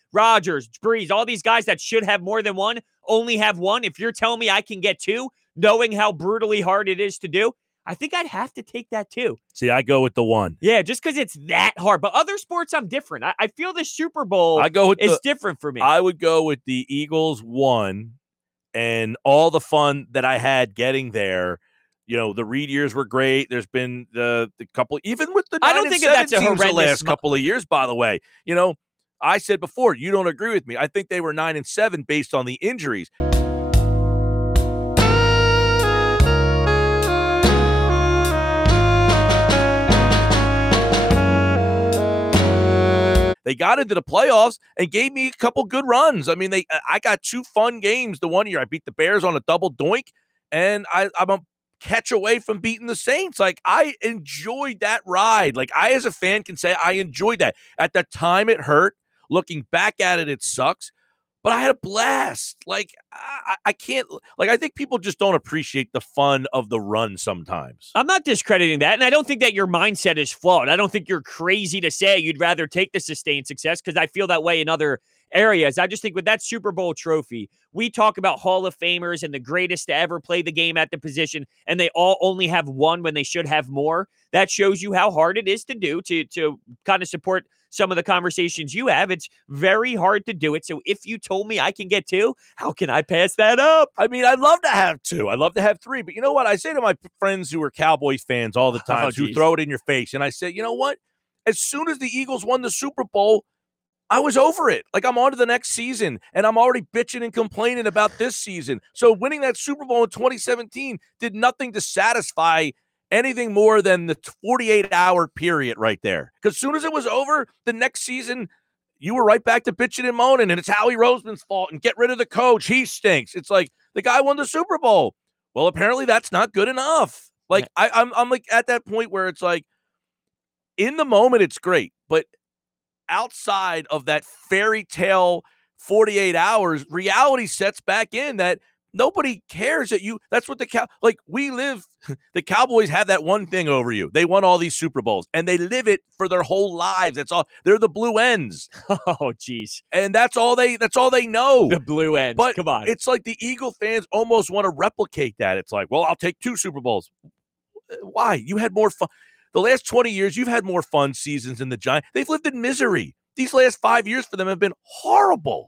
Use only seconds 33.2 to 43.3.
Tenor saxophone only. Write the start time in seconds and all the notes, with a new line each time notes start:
35.02 A#4
35.83 G#4
36.26 A#4
36.67 G#4
37.07 F4
37.48 G#4
37.89 F4
38.31 D#4
38.72 F4
39.13 D#4
39.52 C#4
39.94 D#4
40.34 C#4
40.75 A#3
41.16 C#4
41.56 A#3
41.98 G#3
42.39 F#3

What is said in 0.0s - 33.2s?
Rodgers, Brees, all these guys that should have more than one only have one. If you're telling me I can get two, knowing how brutally hard it is to do, I think I'd have to take that too. See, I go with the one. Yeah, just because it's that hard. But other sports, I'm different. I, I feel the Super Bowl I go with is the different for me. I would go with the Eagles one and all the fun that I had getting there. You know, the Reed years were great. There's been the the couple, even with the I don't think that's a teams the horrendous last mo- couple of years. By the way, you know, I said before you don't agree with me. I think they were nine and seven based on the injuries.